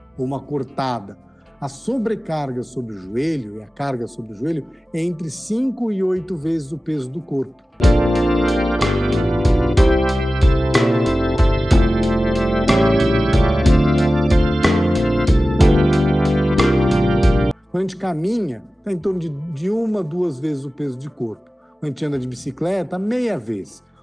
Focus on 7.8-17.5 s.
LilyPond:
<<
  \new Staff \with { instrumentName = "Tonewheel organ" } { \time 6/8 \key c \mixolydian \tempo 4. = 62 <d' f' a'>4 <d' g'>4 <b d' f'>4 | g'4 <c' e' a'>4. <a' c'' e''>8~ | <a' c'' e''>4 e''8 <g' cis'' e''>4 <f' a' d''>8~ | <f' a' d''>4 <f' a' c''>4. a'8 |
<g g'>2. | }
  \new Staff \with { instrumentName = "Tonewheel organ" } { \time 6/8 \key c \mixolydian <bes c'>4. <a b f'>8 r4 | <g c' e'>8 r2 r8 | <g a c'>4. <cis g e'>4. | <f c' e''>8 r4. <f c' e''>8 r8 |
<a b f'>4. <bes d' f'>4. | }
  \new Staff \with { instrumentName = "Tine electric piano" } { \time 6/8 \key c \mixolydian <bes d' f' a' d''>4 r8 <a b d' f' g' d''>4 r8 | <ees' e' g' c''>4 r8 <e' g' d''>4 r8 | <a c' e' f' c''>4 r8 <a cis' e' g' c'' cis''>4 r8 | <a c' d' f' c''>4 r8 <a c' d' f' bes' c''>4 r8 |
<g b d' f' a' b'>4 r8 <g c' d' f' bes'>4 r8 | }
  \new Staff \with { instrumentName = "Tine electric piano" } { \clef bass \time 6/8 \key c \mixolydian bes,4. g,4. | c4. r4. | r4. a,4. | d4. r4. |
d4. c4. | }
  \new Staff \with { instrumentName = "Fingered electric bass" } { \clef bass \time 6/8 \key c \mixolydian bes,,4. g,,8 a,,8 b,,8 | c,4. bes,8 f,,8 g,,8 | f,,4. a,,8 bes,,8 cis,8 | d,4. f,8 bes,,8 c,8 |
d,4. c,8 a,,8 bes,,8 | }
  \new DrumStaff \with { instrumentName = "Drums" } \drummode { \time 6/8 <hh bd>8 hh8 hh8 <hh ss>8 hh8 <hh bd>8 | <hh bd>8 hh8 <hh bd>8 <hh ss>8 hh8 <hh bd>8 | <hh bd>8 hh8 hh8 <hh ss>8 hh8 <hh bd>8 | <hh bd>8 hh8 <hh bd>8 <hh ss>8 hh8 <hh bd>8 |
<hh bd>8 hh8 hh8 <hh ss>8 hh8 <hh bd>8 | }
>>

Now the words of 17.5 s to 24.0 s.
Quando a gente caminha, está em torno de, de uma, duas vezes o peso de corpo. Quando a gente anda de bicicleta, meia vez.